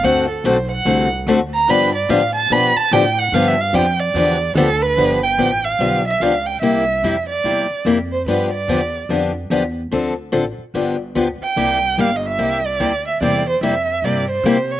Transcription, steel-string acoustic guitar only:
X:1
M:4/4
L:1/8
Q:"Swing" 1/4=146
K:Gmix
V:1 name="Steel-string acoustic guitar"
[D,A,C^FA] z [D,A,CFA] z [D,A,CFA] z [D,A,CFA] z | [D,F,B,DG] z [D,F,B,DG] z [D,F,B,DG] z [D,F,B,DG] z | [D,F,B,DG] z [D,F,B,DG] z [D,F,B,DG] z [D,F,B,DG] z | [D,F,B,DG] z [D,F,B,DG] z [D,F,B,DG] z [D,F,B,DG] z |
[C,G,_B,EG] z [C,G,B,EG] z [C,G,B,EG] z [C,G,B,EG] z | [D,F,B,DG] z [D,F,B,DG] z [D,F,B,DG] z [D,F,B,DG] z | [D,F,CDA] z [D,F,CDA] z [D,F,B,DG] z [D,F,B,DG] z | [C,G,_B,EG] z [C,G,B,EG] z [C,G,B,EG] z [C,G,B,EG] z |
[C,G,_B,EG] z [C,G,B,EG] z [C,G,B,EG] z [C,G,B,EG] z |]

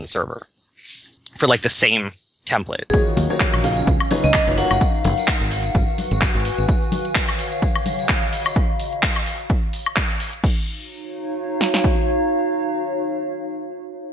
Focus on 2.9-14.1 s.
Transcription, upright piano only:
X:1
M:4/4
L:1/16
Q:"Swing 16ths" 1/4=128
K:Ebm
V:1 name="Upright piano"
[E,EFGd]3 [E,EFGd]3 [D,EFGf]2 z2 [D,EFcd] z2 [EFcd] [G,FGBd] z | z16 | z16 | z16 |
z16 | z16 |]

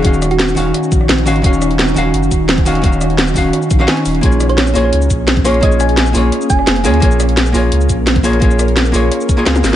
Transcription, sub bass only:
X:1
M:4/4
L:1/8
Q:1/4=172
K:Ebm
V:1 name="Sub bass" clef=bass
E,,,3 E,,, z B,,, B,,, A,,, | E,,,3 E,,, G,,, E,,,3 | E,,,3 E,,, z B,,, z E,,, | B,,,3 B,,, D,, B,,,3 |
B,,,3 B,,, z F,,, F,,, E,, | B,,,3 B,,, D,, B,,,3 | B,,,3 B,,, z2 D,, A,,, |]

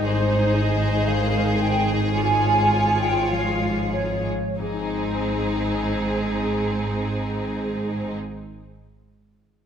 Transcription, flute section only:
X:1
M:4/4
L:1/8
Q:1/4=94
K:Ab
V:1 name="Flute section"
c2 e2 f2 g2 | a3 g f2 d2 | A8- | A8 |]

